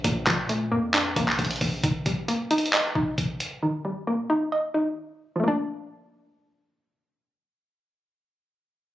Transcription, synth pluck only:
X:1
M:4/4
L:1/8
Q:1/4=134
K:Bb
V:1 name="Synth pluck"
[B,,B,D] F, A, B, D B,3 | E, G, B, E e E3 | E, G, B, E e E3 | [F,A,B,D]8- |
[F,A,B,D]8 |]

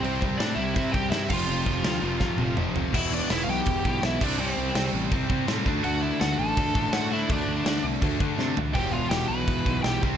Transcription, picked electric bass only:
X:1
M:4/4
L:1/8
Q:1/4=165
K:Ephr
V:1 name="Picked electric bass" clef=bass
C,, C,, A,, C,, C, C,, G,, F,,, | F,,, F,,, D,, F,,, F,, F,,, F,,,2 | E,,,2 E,,, B,,, E,,, B,,, B,,, C,, | C,, C,, C,, A,,, C,, C, A,, D,, |
D,,2 D,, A,,, D,, A,,, A,,2 | D,, D,, D,, C,, D,, D, C, D,, | E,,,2 E,,, B,,, E,,, B,,, B,,, C,, |]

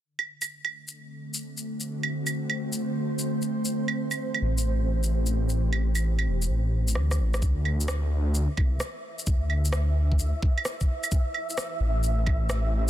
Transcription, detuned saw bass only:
X:1
M:4/4
L:1/8
Q:"Swing 16ths" 1/4=130
K:Dmix
V:1 name="Detuned saw bass" clef=bass
z8 | z8 | z3 A,,,4- A,,,- | A,,,3 E,,, A,,,2 D,, A,,, |
D,,4 z C,, z2 | D,,4 z4 | z3 A,,,4- A,,, |]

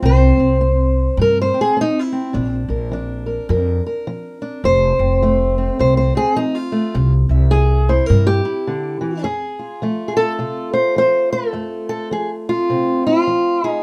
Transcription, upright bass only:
X:1
M:4/4
L:1/8
Q:"Swing" 1/4=104
K:F
V:1 name="Upright bass" clef=bass
C,, C,,3 G,, z3 | B,,, B,,,3 F,, z3 | F,,, F,,,3 C,, z3 | C,, C,,3 G,, z3 |
z8 | z8 |]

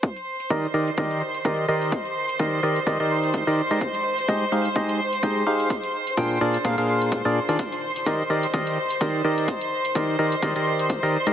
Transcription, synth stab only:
X:1
M:4/4
L:1/16
Q:"Swing 16ths" 1/4=127
K:Eb
V:1 name="Synth stab"
z4 [E,EGBde] z [E,EGBde] z [E,EGBde]2 z2 [E,EGBde]2 [E,EGBde]2 | z4 [E,EGBde]2 [E,EGBde] z [E,EGBde] [E,EGBde]4 [E,EGBde] z [A,EGBde] | z4 [A,EGAce] z [A,EGAcf] z [A,EGAce]2 z2 [A,EGAce]2 [EGAcf]2 | z4 [B,,DFABg]2 [B,,DFABd] z [B,,DFABf] [B,,DFABf]4 [B,,DFABd] z [E,DFABd] |
z4 [E,EGBde] z [E,EGBde] z [E,EGBde]2 z2 [E,EGBde]2 [E,EGBde]2 | z4 [E,EGBde]2 [E,EGBde] z [E,EGBde] [E,EGBde]4 [E,EGBde] z [A,EGBde] |]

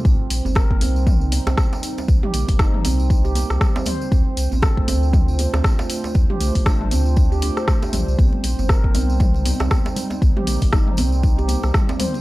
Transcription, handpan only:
X:1
M:4/4
L:1/16
Q:"Swing 16ths" 1/4=118
K:Cdor
V:1 name="Handpan"
C z2 C B B, C z4 C z4 | z G B, z E z C z E G B, z G, C c z | C z2 C A A, C z4 C z4 | z G A, z D z C z D G D c A, G G, z |
C z2 C B B, C z4 C z4 | z G B, z E z C z E G B, z G, C c z |]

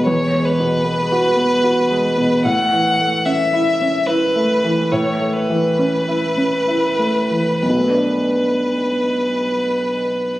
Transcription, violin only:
X:1
M:3/4
L:1/8
Q:1/4=70
K:Bdor
V:1 name="Violin"
c B4- B | f2 e2 B2 | c B4- B | B6 |]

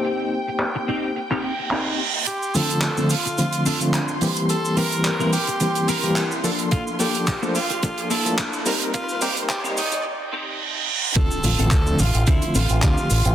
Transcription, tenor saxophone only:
X:1
M:4/4
L:1/8
Q:"Swing 16ths" 1/4=108
K:Dm
V:1 name="Tenor saxophone"
z8 | G A A F2 A z2 | A B B G2 B z2 | F G G F2 A z2 |
F G G _E z4 | A2 A F E F F2 |]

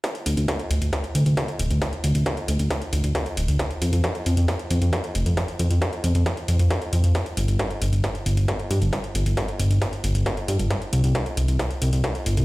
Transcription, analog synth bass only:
X:1
M:4/4
L:1/16
Q:1/4=135
K:Cdor
V:1 name="Analog synth bass" clef=bass
z2 D,, D,, z2 D,, D,, z2 D,, D,, z2 D,,, D,, | z2 D,, D,, z2 D,, D,, z2 D,, D,, z2 D,,, D,, | z2 F,, F,, z2 F,, F,, z2 F,, F,, z2 F,,, F,, | z2 F,, F,, z2 F,, F,, z2 F,, F,, z2 F,, F,, |
z2 G,,, G,,, z2 G,,, G,,, z2 G,,, G,,, z2 G,, G,,, | z2 G,,, G,,, z2 G,,, G,,, z2 G,,, G,,, z2 G,, G,,, | z2 C,, C,, z2 C,, C,, z2 C,, C,, z2 G,,, C,, |]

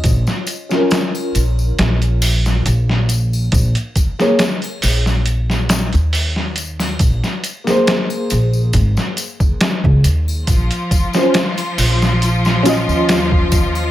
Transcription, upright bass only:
X:1
M:4/4
L:1/16
Q:"Swing 16ths" 1/4=69
K:Bbm
V:1 name="Upright bass" clef=bass
B,,, z4 z B,,,2 B,,,4 B,,,4 | B,,, z4 z B,,,4- B,,, E,,4- E,, | B,,, z4 z B,,,2 A,,, z4 D,, E,,2 | B,,, z4 z B,,,4- B,,, E,,4- E,, |]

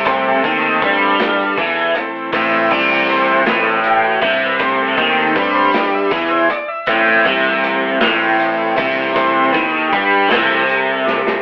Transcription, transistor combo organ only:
X:1
M:6/8
L:1/16
Q:3/8=53
K:Am
V:1 name="Transistor combo organ"
G A8- A2 z | e2 d2 c2 B A G ^F A B | c A G A B c d e B c d e- | e3 z8 z |
c2 B A G2 A6 |]
V:2 name="Transistor combo organ"
[A,C]6 z4 [E,A,C]2 | [E,A,C]6 [E,A,C]2 z4 | [A,C]6 z6 | [E,A,C]12 |
[E,A,C]2 z4 [E,A,C]2 z4 |]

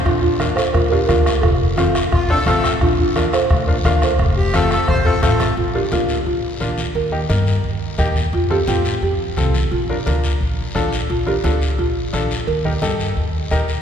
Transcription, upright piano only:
X:1
M:4/4
L:1/8
Q:1/4=174
K:Bb
V:1 name="Upright piano"
z2 [B,DF] z2 [B,DF] [B,DF] z | z2 [A,CF] z2 [A,CD] [A,CF] z | z2 [B,DF] z2 [B,DF] [B,DF] z | z2 [A,CF] z2 [A,CF] [A,CF] z |
z [B,DF] [B,DF] z3 [B,DF] z | z [B,EG] [B,EB] z3 [B,EG] z | z [CFA] [CFG] z3 [CFA] z | z [DFB] [DFB] z3 [DFA] z |
z [DFB] [DFA] z3 [DFA] z | z [EGB] [EGA] z3 [EGB] z |]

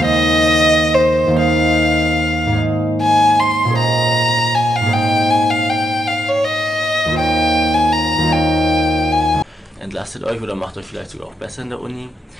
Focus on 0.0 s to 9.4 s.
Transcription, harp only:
X:1
M:6/8
L:1/8
Q:3/8=52
K:Ebmix
V:1 name="Harp"
[E,,B,Gcef]3 [E,,B,Gce]3 | [A,,B,Ace]3 [B,,DAce]3 | [A,,B,Ace]6 | [E,,B,Fcd]3 [E,,B,Fcd]3 |]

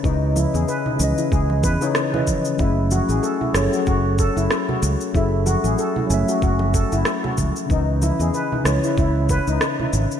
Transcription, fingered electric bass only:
X:1
M:4/4
L:1/16
Q:"Swing 16ths" 1/4=94
K:F#m
V:1 name="Fingered electric bass" clef=bass
C,,2 z E,, z2 C,, z C,,2 E,, z4 z | F,,,2 z A,,, z2 F,,, z F,,,2 z F,,, z2 C,, z | F,,,2 z A,,, z2 F,,, z F,,,2 z F,,, z2 C,, z | C,,2 z E,, z2 C,, z C,,2 z C,, z2 G,,, z |]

